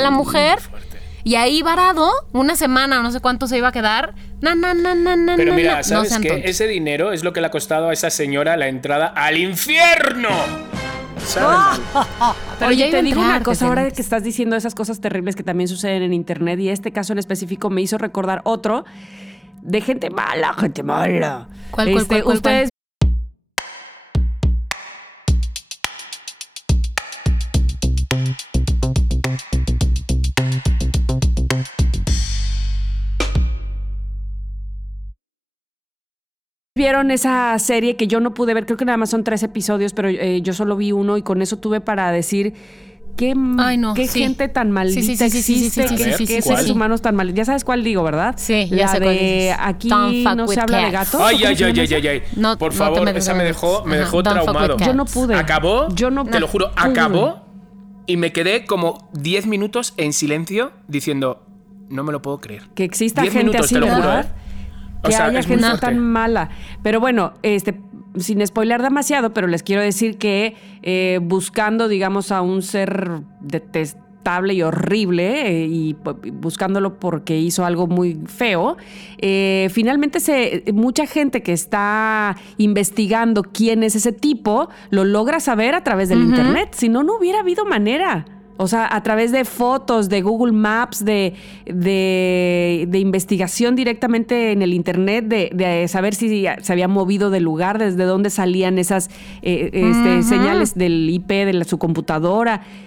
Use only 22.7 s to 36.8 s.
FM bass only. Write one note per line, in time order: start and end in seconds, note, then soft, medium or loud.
27.54 27.75 C2 loud
27.83 28.03 C2 medium
28.11 28.31 C3 medium
28.54 28.64 C2 medium
28.68 28.74 C3 soft
28.83 28.92 C3 loud
29.11 29.20 C2 medium
29.24 29.35 C3 loud
29.53 29.63 C2 medium
29.68 29.77 B1 medium
29.81 30.01 C2 loud
30.09 30.29 C2 medium
30.38 30.58 C3 loud
30.81 30.90 C2 loud
30.94 31.00 C3 soft
31.09 31.18 C3 medium
31.37 31.47 C2 loud
31.50 31.61 C3 loud
31.79 31.90 C2 medium
31.94 32.03 F#1 medium
32.07 35.10 G1 medium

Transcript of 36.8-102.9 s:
vieron esa serie que yo no pude ver, creo que nada más son tres episodios, pero eh, yo solo vi uno y con eso tuve para decir qué, Ay, no, qué sí. gente tan maldita existe, qué, seres humanos tan malditos. Ya sabes cuál digo, ¿verdad? Sí, ya La sé cuál de dices. aquí Don't no se habla de gatos. Ay, ¿cómo ay, ay, ay, ay, ay. No- Por favor, esa me dejó, me dejó traumado. Yo no pude. Acabó, Yo no te lo juro, pude. acabó y me quedé como 10 minutos en silencio diciendo, no me lo puedo creer. Que exista 10 gente minutos, así, te lo juro, ¿verdad? ¿eh? O que sea, haya gente tan mala. Pero bueno, este, sin spoiler demasiado, pero les quiero decir que eh, buscando, digamos, a un ser detestable y horrible, eh, y buscándolo porque hizo algo muy feo, eh, finalmente se, mucha gente que está investigando quién es ese tipo, lo logra saber a través del internet. Si no, no hubiera habido manera. O sea, a través de fotos, de Google Maps, de, de, de investigación directamente en el Internet, de, de saber si se había movido del lugar, desde dónde salían esas eh, este, señales del IP de la- su computadora.